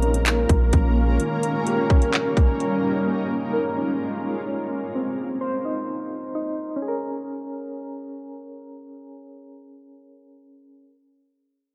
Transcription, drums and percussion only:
0.02 closed hi-hat
0.14 closed hi-hat
0.26 clap, closed hi-hat
0.49 kick, closed hi-hat
0.73 kick, closed hi-hat
1.20 closed hi-hat
1.43 closed hi-hat
1.67 closed hi-hat
1.90 kick, closed hi-hat
2.02 closed hi-hat
2.14 clap, closed hi-hat
2.37 kick, closed hi-hat
2.60 closed hi-hat

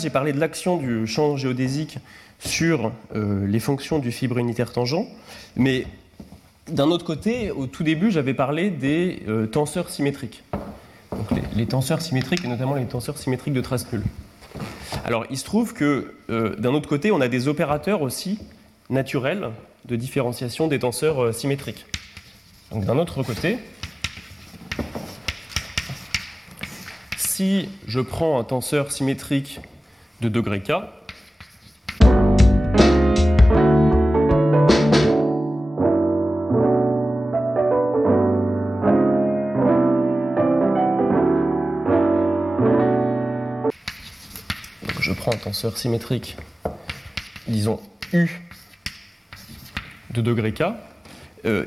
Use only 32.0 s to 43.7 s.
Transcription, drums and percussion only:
32.01 kick, closed hi-hat
32.38 kick, closed hi-hat
32.78 snare, closed hi-hat
33.16 closed hi-hat
33.39 kick
34.69 snare
34.92 snare

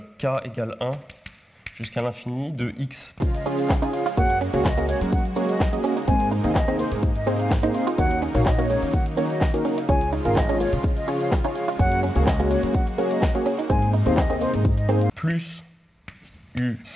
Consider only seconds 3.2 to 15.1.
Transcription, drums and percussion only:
3.22 kick, shaker
3.35 closed hi-hat, shaker
3.46 open hi-hat, shaker
3.59 closed hi-hat, shaker
3.69 kick, snare, clap, shaker
3.82 closed hi-hat, shaker
3.93 open hi-hat, shaker
4.06 closed hi-hat, shaker
4.17 kick, shaker
4.30 closed hi-hat, shaker
4.41 open hi-hat, shaker
4.53 closed hi-hat, shaker
4.65 kick, snare, clap, shaker
4.78 closed hi-hat, shaker
4.89 open hi-hat, shaker
5.01 closed hi-hat, shaker
5.13 kick, shaker
5.25 closed hi-hat, shaker
5.36 open hi-hat, shaker
5.49 closed hi-hat, shaker
5.60 kick, snare, clap, shaker
5.73 closed hi-hat, shaker
5.84 open hi-hat, shaker
5.97 closed hi-hat, shaker
6.07 kick, shaker
6.20 closed hi-hat, shaker
6.32 open hi-hat, shaker
6.44 closed hi-hat, shaker
6.55 kick, snare, clap, shaker
6.68 closed hi-hat, shaker
6.79 open hi-hat, shaker
6.92 closed hi-hat, shaker
7.03 kick, shaker
7.15 closed hi-hat, shaker
7.27 open hi-hat, shaker
7.39 closed hi-hat, shaker
7.50 kick, snare, clap, shaker
7.63 closed hi-hat, shaker
7.74 open hi-hat, shaker
7.87 closed hi-hat, shaker
7.98 kick, shaker
8.11 closed hi-hat, shaker
8.22 open hi-hat, shaker
8.34 closed hi-hat, shaker
8.46 kick, snare, clap, shaker
8.59 closed hi-hat, shaker
8.69 open hi-hat, shaker
8.82 closed hi-hat, shaker
8.93 kick, shaker
9.06 closed hi-hat, shaker
9.17 open hi-hat, shaker
9.30 closed hi-hat, shaker
9.41 kick, snare, clap, shaker
9.54 closed hi-hat, shaker
9.65 open hi-hat, shaker
9.78 closed hi-hat, shaker
9.88 kick, shaker
10.01 closed hi-hat, shaker
10.13 open hi-hat, shaker
10.25 closed hi-hat, shaker
10.36 kick, snare, clap, shaker
10.49 closed hi-hat, shaker
10.60 open hi-hat, shaker
10.73 closed hi-hat, shaker
10.84 kick, shaker
10.97 closed hi-hat, shaker
11.08 open hi-hat, shaker
11.21 closed hi-hat, shaker
11.31 kick, snare, clap, shaker
11.44 closed hi-hat, shaker
11.55 open hi-hat, shaker
11.68 closed hi-hat, shaker
11.79 kick, shaker
11.92 closed hi-hat, shaker
12.03 open hi-hat, shaker
12.15 closed hi-hat, shaker
12.27 kick, snare, clap, shaker
12.40 closed hi-hat, shaker
12.51 open hi-hat, shaker
12.63 closed hi-hat, shaker
12.74 kick, shaker
12.87 closed hi-hat, shaker
12.98 open hi-hat, shaker
13.11 closed hi-hat, shaker
13.22 kick, snare, clap, shaker
13.35 closed hi-hat, shaker
13.46 open hi-hat, shaker
13.59 closed hi-hat, shaker
13.69 kick, shaker
13.82 closed hi-hat, shaker
13.94 open hi-hat, shaker
14.06 closed hi-hat, shaker
14.17 kick, snare, clap, shaker
14.30 closed hi-hat, shaker
14.41 open hi-hat, shaker
14.54 closed hi-hat, shaker
14.65 kick, shaker
14.77 closed hi-hat, shaker
14.89 open hi-hat, shaker
15.01 closed hi-hat, shaker

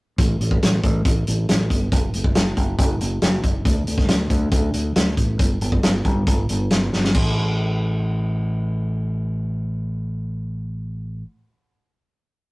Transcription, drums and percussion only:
0.18 kick, closed hi-hat
0.41 closed hi-hat
0.51 kick
0.62 snare, closed hi-hat
0.84 kick, closed hi-hat
1.05 kick, closed hi-hat
1.27 closed hi-hat
1.49 snare, closed hi-hat
1.70 kick, closed hi-hat
1.92 kick, closed hi-hat
2.14 closed hi-hat
2.24 kick
2.35 snare, closed hi-hat
2.57 kick, closed hi-hat
2.79 kick, closed hi-hat
3.01 closed hi-hat
3.22 snare, closed hi-hat
3.44 kick, closed hi-hat
3.65 kick, closed hi-hat
3.87 closed hi-hat
3.98 kick, snare
4.08 snare, closed hi-hat
4.30 kick, closed hi-hat
4.51 kick, closed hi-hat
4.73 closed hi-hat
4.96 snare, closed hi-hat
5.17 kick, closed hi-hat
5.39 kick, closed hi-hat
5.61 closed hi-hat
5.72 kick
5.83 snare, closed hi-hat
6.05 kick, closed hi-hat
6.27 kick, closed hi-hat
6.49 closed hi-hat
6.70 snare, closed hi-hat
6.93 snare
7.04 snare
7.15 kick, crash

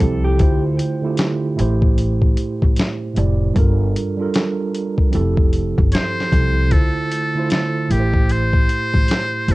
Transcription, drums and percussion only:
0.01 kick, closed hi-hat
0.39 kick, closed hi-hat
0.79 closed hi-hat
1.17 snare, closed hi-hat
1.59 closed hi-hat
1.82 kick
1.98 closed hi-hat
2.22 kick
2.37 closed hi-hat
2.62 kick
2.76 snare, closed hi-hat
3.16 closed hi-hat
3.56 kick, closed hi-hat
3.96 closed hi-hat
4.34 snare, closed hi-hat
4.74 closed hi-hat
4.98 kick
5.13 closed hi-hat
5.37 kick
5.53 closed hi-hat
5.78 kick
5.92 snare, closed hi-hat
6.20 snare
6.32 kick, closed hi-hat
6.71 kick, closed hi-hat
7.11 closed hi-hat
7.50 snare, closed hi-hat
7.91 closed hi-hat
8.14 kick
8.29 closed hi-hat
8.53 kick
8.69 closed hi-hat
8.94 kick
9.08 snare, closed hi-hat
9.48 closed hi-hat

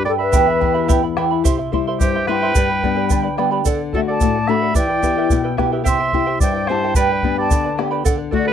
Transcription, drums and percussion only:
0.33 bombo low, shaker
0.62 bombo low
0.89 bombo low, shaker
1.17 bombo rim
1.45 bombo low, shaker
1.73 bombo low
2.00 bombo low, shaker
2.27 bombo rim
2.55 bombo low, shaker
2.83 bombo low
3.10 bombo low, shaker
3.38 bombo rim
3.65 bombo low, shaker
3.93 bombo low
4.21 bombo low, shaker
4.48 bombo rim
4.75 bombo low, shaker
5.03 bombo low, shaker
5.30 bombo low, shaker
5.58 bombo rim, bombo low
5.86 bombo low, shaker
6.13 bombo low
6.40 bombo low, shaker
6.67 bombo rim
6.95 bombo low, shaker
7.22 bombo low
7.51 bombo low, shaker
7.79 bombo rim
8.06 bombo low, shaker
8.32 bombo low

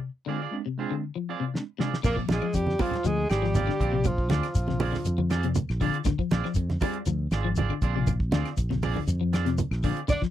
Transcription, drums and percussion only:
1.55 snare
1.80 snare
1.94 snare
2.04 kick, crash, high conga, low conga, claves, shekere
2.17 kick
2.29 snare, closed hi-hat, high conga, shekere
2.42 claves
2.54 kick, closed hi-hat, high conga, shekere
2.67 snare, high conga
2.79 kick, open hi-hat, high conga, claves, shekere
2.91 snare, closed hi-hat, low conga
3.04 closed hi-hat, high conga, shekere
3.30 snare, closed hi-hat, claves, shekere
3.44 snare
3.55 closed hi-hat, high conga, low conga, shekere
3.67 snare, claves
3.80 kick, closed hi-hat, shekere
4.04 kick, closed hi-hat, high conga, low conga, claves, shekere
4.18 kick
4.30 snare, closed hi-hat, high conga, shekere
4.43 snare, closed hi-hat, claves
4.55 kick, closed hi-hat, high conga, shekere
4.68 snare, high conga
4.80 open hi-hat, high conga, claves, shekere
4.93 snare, low conga
5.05 closed hi-hat, high conga, shekere
5.18 high conga
5.30 snare, closed hi-hat, claves, shekere
5.43 closed hi-hat
5.55 closed hi-hat, high conga, low conga, shekere
5.69 snare, claves
5.81 kick, open hi-hat, shekere
5.94 closed hi-hat
6.05 kick, snare, closed hi-hat, high conga, low conga, claves, shekere
6.19 kick
6.30 snare, closed hi-hat, high conga, shekere
6.44 snare, claves
6.54 kick, closed hi-hat, high conga, shekere
6.70 snare, high conga
6.80 kick, open hi-hat, high conga, claves, shekere
6.94 closed hi-hat
7.05 closed hi-hat, shekere
7.31 snare, closed hi-hat, claves, shekere
7.56 closed hi-hat, high conga, low conga, shekere
7.70 claves
7.82 kick, closed hi-hat, shekere
8.07 kick, closed hi-hat, high conga, low conga, claves, shekere
8.20 kick
8.32 snare, closed hi-hat, high conga, shekere
8.45 snare, closed hi-hat, claves
8.57 kick, closed hi-hat, high conga, shekere
8.71 snare, high conga
8.82 open hi-hat, high conga, claves, shekere
8.96 low conga
9.08 closed hi-hat, high conga, shekere
9.33 snare, closed hi-hat, claves, shekere
9.46 snare, closed hi-hat
9.58 closed hi-hat, high conga, low conga, shekere
9.71 snare, claves
9.83 kick, open hi-hat, shekere
9.97 closed hi-hat
10.08 kick, closed hi-hat, high conga, low conga, claves, shekere
10.22 kick, snare

